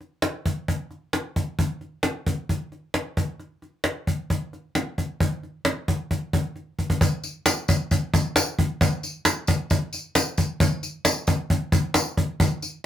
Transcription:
0.01 cajon slap soft
0.22 cajon slap loud
0.46 cajon bass medium
0.68 cajon bass medium
0.91 cajon slap soft
1.13 cajon slap medium
1.36 cajon bass medium
1.59 cajon bass medium
1.81 cajon slap soft
2.03 cajon slap medium
2.27 cajon bass medium
2.49 cajon bass medium
2.72 cajon slap soft
2.94 cajon slap medium
3.17 cajon bass medium
3.40 cajon slap soft
3.62 cajon slap soft
3.84 cajon slap medium
4.07 cajon bass medium
4.30 cajon bass medium
4.53 cajon slap soft
4.75 cajon slap medium
4.98 cajon bass medium
5.20 cajon bass loud
5.43 cajon slap soft
5.65 cajon slap loud
5.88 cajon bass medium
6.11 cajon bass medium
6.33 cajon bass loud
6.56 cajon slap medium
6.79 cajon bass medium
6.90 cajon bass medium
7.01 cajon bass loud
7.01 tambourine soft
7.24 cajon slap soft
7.24 tambourine soft
7.46 cajon slap loud
7.46 tambourine medium
7.68 cajon bass loud
7.68 tambourine medium
7.91 cajon bass medium
7.91 tambourine soft
8.14 cajon bass loud
8.14 tambourine soft
8.36 cajon slap loud
8.36 tambourine loud
8.59 cajon bass medium
8.81 cajon bass loud
8.81 tambourine medium
9.03 cajon slap soft
9.03 tambourine soft
9.25 cajon slap loud
9.25 tambourine medium
9.47 cajon bass medium
9.47 tambourine medium
9.70 cajon bass medium
9.70 tambourine soft
9.93 cajon slap soft
9.93 tambourine soft
10.15 cajon slap loud
10.15 tambourine loud
10.37 cajon bass medium
10.37 tambourine soft
10.60 cajon bass loud
10.60 tambourine medium
10.83 cajon slap soft
10.83 tambourine soft
11.05 cajon slap loud
11.05 tambourine loud
11.27 cajon bass medium
11.27 tambourine medium
11.50 cajon bass medium
11.72 cajon bass loud
11.72 tambourine soft
11.94 cajon slap loud
11.94 tambourine loud
12.17 cajon bass medium
12.40 cajon bass loud
12.40 tambourine soft
12.62 cajon slap soft
12.62 tambourine soft

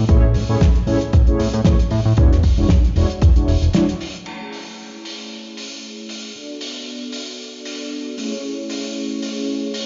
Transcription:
0.08 0.36 A1 loud
0.08 0.25 A3 medium
0.08 0.25 C#4 medium
0.08 0.25 E4 medium
0.08 0.25 G#4 medium
0.08 0.25 C#5 loud
0.08 kick loud
0.08 closed hi-hat medium
0.34 0.44 A2 medium
0.34 open hi-hat medium
0.49 0.57 A2 loud
0.49 0.58 A3 medium
0.49 0.58 C#4 medium
0.49 0.58 E4 medium
0.49 0.58 G#4 medium
0.49 0.58 C#5 medium
0.61 0.70 A1 medium
0.61 kick loud
0.61 snare loud
0.61 closed hi-hat medium
0.75 closed hi-hat medium
0.87 0.96 A2 medium
0.87 0.97 A3 medium
0.87 0.97 C#4 medium
0.87 0.98 E4 medium
0.87 0.98 G#4 medium
0.87 0.98 C#5 medium
0.87 open hi-hat medium
1.01 closed hi-hat medium
1.13 1.23 A1 medium
1.13 kick loud
1.13 closed hi-hat medium
1.27 1.41 A3 medium
1.27 1.41 C#4 medium
1.27 1.41 E4 medium
1.27 1.42 G#4 medium
1.27 1.42 C#5 medium
1.27 closed hi-hat soft
1.39 1.49 A2 medium
1.39 open hi-hat loud
1.54 1.61 A2 medium
1.54 closed hi-hat medium
1.65 1.75 A1 loud
1.65 1.76 A3 medium
1.65 1.76 C#4 medium
1.65 1.76 E4 medium
1.65 1.76 G#4 medium
1.65 1.76 C#5 medium
1.65 kick loud
1.65 snare loud
1.65 closed hi-hat medium
1.79 closed hi-hat medium
1.91 2.01 A2 medium
1.91 open hi-hat medium
2.05 2.13 A2 medium
2.17 2.45 E2 loud
2.17 2.34 G#3 medium
2.17 2.34 D4 medium
2.17 2.34 E4 medium
2.17 2.34 F#4 medium
2.17 2.34 C#5 loud
2.17 kick loud
2.17 closed hi-hat medium
2.32 snare soft
2.32 closed hi-hat medium
2.43 2.53 E1 medium
2.43 kick medium
2.43 open hi-hat medium
2.57 2.66 E1 loud
2.57 2.66 G#3 medium
2.57 2.66 D4 medium
2.57 2.66 E4 medium
2.57 2.67 F#4 medium
2.57 2.67 C#5 medium
2.69 2.79 E2 medium
2.69 kick loud
2.69 snare loud
2.69 closed hi-hat medium
2.85 closed hi-hat medium
2.95 3.05 E1 loud
2.95 3.06 G#3 medium
2.95 3.06 D4 medium
2.95 3.06 E4 medium
2.95 3.06 F#4 medium
2.95 3.07 C#5 medium
2.95 open hi-hat medium
3.10 closed hi-hat medium
3.22 3.31 E2 medium
3.22 kick loud
3.22 closed hi-hat medium
3.36 3.50 G#3 medium
3.36 3.50 D4 medium
3.36 3.50 E4 medium
3.36 3.50 F#4 medium
3.36 3.50 C#5 medium
3.36 closed hi-hat medium
3.48 3.57 E1 medium
3.48 open hi-hat loud
3.62 3.70 E1 medium
3.62 closed hi-hat medium
3.73 3.84 G#3 medium
3.73 3.84 D4 medium
3.73 3.84 E4 medium
3.73 3.85 F#4 medium
3.73 3.85 C#5 medium
3.73 snare loud
3.73 closed hi-hat medium
3.89 closed hi-hat medium
4.01 open hi-hat loud
4.14 closed hi-hat medium
4.25 6.32 A3 medium
4.25 6.32 C#4 medium
4.25 6.32 E4 medium
4.25 6.32 G#4 medium
4.25 6.33 C#5 medium
4.25 crash medium
4.53 open hi-hat medium
5.05 open hi-hat medium
5.57 open hi-hat medium
6.09 open hi-hat medium
6.35 8.15 B3 medium
6.35 8.15 D4 medium
6.35 8.15 F#4 medium
6.35 8.15 A4 medium
6.35 8.16 D5 medium
6.61 open hi-hat loud
7.12 open hi-hat medium
7.65 open hi-hat loud
8.17 9.86 A3 medium
8.17 9.86 C#4 medium
8.17 9.86 E4 medium
8.17 9.86 G#4 medium
8.17 9.86 C#5 medium
8.17 open hi-hat medium
8.70 open hi-hat loud
9.22 open hi-hat medium
9.74 open hi-hat loud

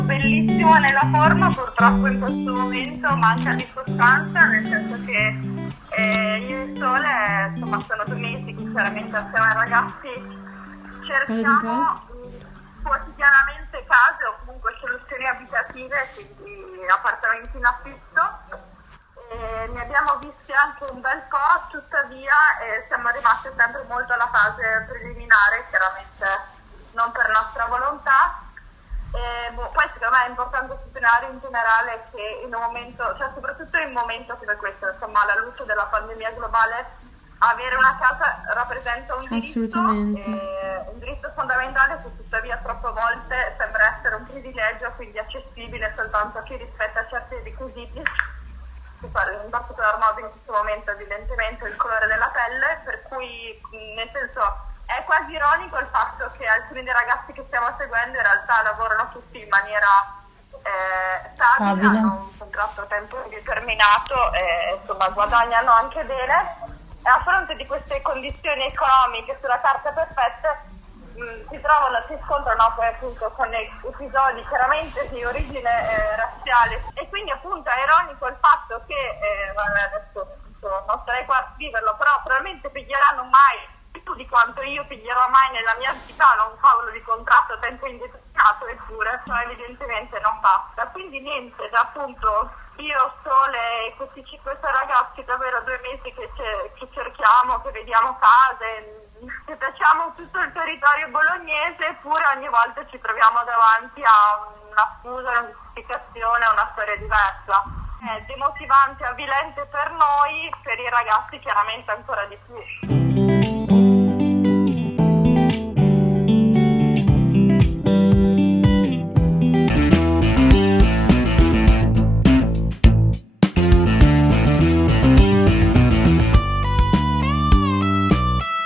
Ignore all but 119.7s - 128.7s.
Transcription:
119.76 119.91 D2 medium
119.76 119.91 D3 medium
119.91 120.20 E2 medium
119.91 120.20 E3 loud
119.91 snare loud
119.91 closed hi-hat loud
120.21 120.35 A1 medium
120.21 120.36 A2 loud
120.21 closed hi-hat medium
120.36 120.50 C2 loud
120.36 120.51 C3 loud
120.51 120.78 G2 loud
120.51 120.80 G3 loud
120.51 kick loud
120.51 closed hi-hat loud
120.80 121.07 A1 medium
120.80 121.09 A2 loud
120.80 kick medium
120.80 closed hi-hat medium
121.09 121.23 B1 loud
121.09 121.24 B2 loud
121.09 snare loud
121.09 closed hi-hat loud
121.24 121.38 A1 medium
121.24 121.38 A2 loud
121.38 121.52 E2 loud
121.38 121.53 E3 loud
121.38 kick medium
121.38 closed hi-hat medium
121.53 121.67 A1 medium
121.53 121.67 A2 medium
121.67 121.80 A1 loud
121.67 121.82 A2 loud
121.67 kick loud
121.67 closed hi-hat medium
121.81 121.94 A1 medium
121.81 121.96 A2 medium
121.95 122.23 A1 medium
121.95 122.20 A2 medium
121.95 closed hi-hat medium
122.25 122.39 C2 medium
122.25 122.40 C3 medium
122.25 snare loud
122.25 closed hi-hat medium
122.40 122.68 A1 medium
122.40 122.65 A2 medium
122.55 closed hi-hat medium
122.70 snare soft
122.84 123.11 A1 medium
122.84 123.09 A2 medium
122.84 kick loud
122.84 closed hi-hat medium
123.13 closed hi-hat medium
123.43 snare loud
123.43 closed hi-hat loud
123.57 123.84 F2 medium
123.57 123.86 F3 loud
123.72 kick medium
123.72 closed hi-hat medium
123.85 124.00 A1 medium
123.85 124.00 A2 medium
124.01 124.28 D2 medium
124.01 124.30 D3 loud
124.01 kick loud
124.01 snare medium
124.30 124.44 A1 loud
124.30 124.45 A2 loud
124.30 snare medium
124.45 124.59 D2 loud
124.45 124.59 D3 medium
124.59 124.87 E2 medium
124.59 124.88 E3 loud
124.59 high tom medium
124.88 125.02 A1 loud
124.88 125.02 A2 loud
124.88 high tom medium
125.02 125.16 C2 loud
125.02 125.17 C3 loud
125.17 125.45 G2 loud
125.17 125.46 G3 loud
125.17 kick loud
125.17 mid tom medium
125.32 mid tom medium
125.46 125.74 A1 medium
125.46 125.74 A2 loud
125.46 mid tom medium
125.62 mid tom medium
125.75 125.90 B1 loud
125.75 125.89 B2 loud
125.75 mid tom loud
125.91 126.05 A1 medium
125.91 126.05 A2 loud
125.91 floor tom medium
126.05 126.19 E2 loud
126.05 126.19 E3 loud
126.05 floor tom loud
126.20 126.34 A1 medium
126.20 126.34 A2 medium
126.20 floor tom medium
126.34 126.89 G1 medium
126.34 126.64 D5 medium
126.34 kick loud
126.34 closed hi-hat medium
126.64 127.19 B4 medium
126.64 closed hi-hat medium
126.79 kick medium
126.93 127.48 D2 medium
126.93 snare loud
126.93 closed hi-hat medium
127.23 127.70 D5 medium
127.23 closed hi-hat medium
127.52 128.07 G2 medium
127.52 kick loud
127.52 closed hi-hat medium
127.70 127.82 C5 medium
127.81 128.11 E5 medium
127.81 closed hi-hat medium
128.11 128.38 B1 medium
128.11 128.38 D5 medium
128.11 snare loud
128.11 closed hi-hat medium
128.41 128.65 E5 medium
128.41 closed hi-hat medium

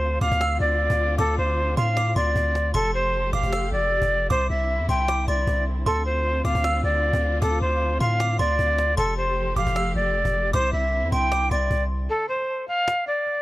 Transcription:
0.00 0.19 D2 loud
0.00 2.72 D3 medium
0.00 2.72 C4 medium
0.00 2.71 F4 medium
0.00 0.19 C5 medium
0.00 0.18 C6 loud
0.00 cajon slap soft
0.21 0.31 D2 loud
0.21 0.58 F5 loud
0.21 0.40 D6 medium
0.21 cajon bass loud
0.32 0.59 D2 loud
0.32 cajon bass loud
0.41 1.15 E6 medium
0.41 cajon slap loud
0.60 0.89 D2 loud
0.60 1.15 D5 medium
0.71 cajon slap soft
0.80 cajon slap soft
0.90 1.18 D2 loud
0.90 cajon bass loud
1.18 1.37 D2 loud
1.18 1.35 A4 loud
1.18 1.73 D6 medium
1.18 cajon bass loud
1.38 1.76 D2 loud
1.38 1.75 C5 medium
1.38 cajon slap soft
1.58 cajon slap soft
1.77 2.15 A2 loud
1.77 2.14 F5 medium
1.77 1.96 C6 medium
1.77 cajon bass loud
1.97 2.15 D6 medium
1.97 cajon slap loud
2.16 2.35 D2 loud
2.16 2.71 D5 medium
2.16 2.71 C6 medium
2.16 cajon bass loud
2.36 2.73 D2 loud
2.36 cajon bass medium
2.55 cajon slap loud
2.74 3.31 F1 loud
2.74 4.29 F3 medium
2.74 4.29 A3 medium
2.74 4.29 G4 medium
2.74 2.91 A4 loud
2.74 3.29 C6 loud
2.74 cajon bass loud
2.94 3.31 C5 medium
3.13 cajon slap soft
3.33 3.43 F1 loud
3.33 3.70 F5 medium
3.33 3.52 D6 medium
3.33 cajon bass loud
3.43 3.71 F1 loud
3.43 cajon bass loud
3.52 4.26 E6 medium
3.52 cajon slap loud
3.72 4.01 F1 loud
3.72 4.27 D5 medium
3.82 cajon slap soft
3.92 cajon slap soft
4.02 4.29 F1 loud
4.02 cajon bass loud
4.30 4.49 C2 loud
4.30 8.94 D3 medium
4.30 8.94 C4 medium
4.30 5.85 E4 medium
4.30 4.47 C5 loud
4.30 4.85 D6 loud
4.30 cajon bass loud
4.50 4.81 C2 loud
4.50 4.86 E5 medium
4.50 cajon slap soft
4.69 cajon slap soft
4.80 4.88 E2 loud
4.89 5.26 C2 loud
4.89 5.26 G5 medium
4.89 5.07 C6 medium
4.89 cajon bass loud
5.08 5.27 D6 medium
5.08 cajon slap loud
5.28 5.46 C2 loud
5.28 5.64 D5 medium
5.28 5.83 C6 medium
5.28 cajon bass medium
5.28 cajon slap medium
5.41 cajon slap soft
5.47 5.85 C2 loud
5.47 cajon bass medium
5.86 6.42 D2 loud
5.86 8.95 F4 medium
5.86 6.03 A4 loud
5.86 6.41 C6 loud
5.86 cajon bass loud
6.06 6.42 C5 medium
6.06 cajon slap medium
6.25 cajon slap soft
6.45 6.54 D2 loud
6.45 6.81 F5 loud
6.45 6.63 D6 medium
6.45 cajon bass loud
6.55 6.82 D2 loud
6.55 cajon bass loud
6.64 7.38 E6 medium
6.64 cajon slap loud
6.84 7.12 D2 loud
6.84 7.39 D5 medium
6.94 cajon slap soft
7.03 cajon slap soft
7.13 7.41 D2 loud
7.13 cajon bass loud
7.42 7.61 D2 loud
7.42 7.59 A4 loud
7.42 7.97 D6 medium
7.42 cajon bass loud
7.61 7.99 D2 loud
7.61 7.98 C5 medium
7.81 cajon slap soft
8.00 8.38 A2 loud
8.00 8.37 F5 medium
8.00 8.19 C6 medium
8.00 cajon bass loud
8.20 8.39 D6 medium
8.20 cajon slap loud
8.39 8.58 D2 loud
8.39 8.94 D5 medium
8.39 8.94 C6 medium
8.39 cajon bass medium
8.59 8.96 D2 loud
8.59 cajon bass medium
8.78 cajon slap loud
8.97 9.54 F1 loud
8.97 10.52 F3 medium
8.97 10.52 A3 medium
8.97 10.52 G4 medium
8.97 9.14 A4 loud
8.97 9.53 C6 loud
8.97 cajon bass loud
9.17 9.54 C5 medium
9.17 cajon slap soft
9.37 cajon slap soft
9.56 9.66 F1 loud
9.56 9.93 F5 medium
9.56 9.75 D6 medium
9.56 cajon bass loud
9.67 9.94 F1 loud
9.67 cajon bass loud
9.76 10.50 E6 medium
9.76 cajon slap loud
9.95 10.24 F1 loud
9.95 10.50 D5 medium
10.06 cajon slap soft
10.15 cajon slap soft
10.25 10.53 F1 loud
10.25 cajon bass loud
10.53 10.72 C2 loud
10.53 12.08 D3 medium
10.53 12.08 C4 medium
10.53 12.08 E4 medium
10.53 10.70 C5 loud
10.53 11.08 D6 loud
10.53 cajon bass loud
10.73 11.04 C2 loud
10.73 11.10 E5 medium
10.93 cajon slap soft
11.03 11.12 E2 loud
11.12 11.50 C2 loud
11.12 11.49 G5 medium
11.12 11.31 C6 medium
11.12 cajon bass loud
11.32 11.50 D6 medium
11.32 cajon slap loud
11.51 11.70 C2 loud
11.51 11.83 D5 medium
11.51 12.06 C6 medium
11.51 cajon bass medium
11.51 cajon slap medium
11.64 cajon slap soft
11.71 12.08 C2 loud
11.71 cajon bass medium
12.10 12.26 A4 loud
12.10 cajon slap soft
12.29 12.66 C5 medium
12.29 cajon slap soft
12.36 cajon slap soft
12.42 cajon slap soft
12.68 13.05 F5 medium
12.68 cajon slap soft
12.88 cajon slap loud
13.07 13.41 D5 medium
13.07 cajon slap soft
13.27 cajon slap soft
13.37 cajon slap soft

